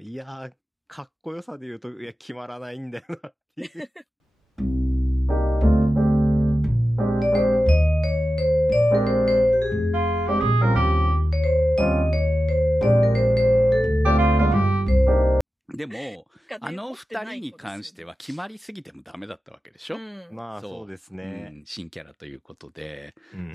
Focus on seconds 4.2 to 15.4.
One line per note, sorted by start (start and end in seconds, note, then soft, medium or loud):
4.58 5.57 C2 medium
5.28 5.62 A#3 medium
5.28 5.61 D4 soft
5.28 5.63 D#4 soft
5.28 5.63 G4 medium
5.61 6.60 D2 medium
5.61 5.81 A3 medium
5.61 5.81 C4 soft
5.61 5.81 D4 soft
5.61 5.82 F4 medium
5.95 6.47 A3 soft
5.95 6.47 C4 soft
5.95 6.48 D4 soft
5.95 6.48 G4 medium
6.64 7.63 A#1 medium
6.98 7.18 G#3 medium
6.98 7.18 C4 medium
6.98 7.18 D4 medium
6.98 7.19 G4 medium
7.22 7.27 D5 medium
7.32 7.52 G#3 medium
7.32 7.52 C4 medium
7.32 7.53 D4 medium
7.32 7.53 G4 medium
7.32 7.66 C5 medium
7.66 8.65 D#2 medium
7.66 8.03 D#5 medium
8.04 8.35 C#5 medium
8.38 8.69 C5 medium
8.69 9.68 A#1 medium
8.69 8.91 D5 medium
8.91 9.36 G#3 medium
8.91 9.36 C4 medium
8.91 9.36 D4 medium
8.91 9.37 G4 medium
8.95 9.06 A#4 medium
9.07 9.25 C5 medium
9.28 9.53 C5 medium
9.53 9.61 G4 soft
9.62 10.25 G#4 medium
9.72 10.37 F1 medium
9.93 10.29 F4 medium
10.27 10.40 G#3 medium
10.27 10.40 C4 medium
10.27 10.40 D4 medium
10.27 10.42 G4 medium
10.27 10.41 G4 medium
10.40 10.73 A#1 medium
10.40 10.64 G#4 medium
10.61 11.06 G3 medium
10.61 11.07 C4 soft
10.61 11.07 C#4 soft
10.61 11.07 F4 medium
10.61 10.75 A#4 medium
10.75 11.74 D#2 medium
10.75 11.17 G4 medium
11.33 11.45 C#5 medium
11.44 11.79 C5 medium
11.78 12.77 D#2 medium
11.78 11.97 G3 medium
11.78 11.98 C4 medium
11.78 11.98 C#4 medium
11.78 11.99 F4 medium
11.78 12.10 D#5 loud
12.13 12.48 C#5 medium
12.49 12.80 C5 medium
12.81 13.80 A#1 medium
12.81 13.76 G#3 medium
12.81 13.76 C4 medium
12.81 13.77 D4 medium
12.81 13.77 G4 medium
12.81 13.02 D5 medium
13.03 13.15 A#4 medium
13.15 13.25 C5 medium
13.37 13.72 C5 medium
13.72 14.36 A4 medium
13.84 14.48 D2 medium
14.05 14.37 A3 medium
14.05 14.38 C4 medium
14.05 14.38 D4 medium
14.05 14.38 F4 medium
14.05 14.17 G4 medium
14.19 14.38 F4 medium
14.39 14.51 G#3 medium
14.39 14.51 B3 medium
14.39 14.51 D4 medium
14.39 14.54 F4 medium
14.39 14.52 F4 medium
14.51 14.84 G1 medium
14.51 14.80 G4 medium
14.86 15.41 C2 medium
14.86 15.39 C5 medium
15.06 15.41 A#3 medium
15.06 15.41 D4 medium
15.06 15.41 D#4 medium
15.06 15.41 G4 medium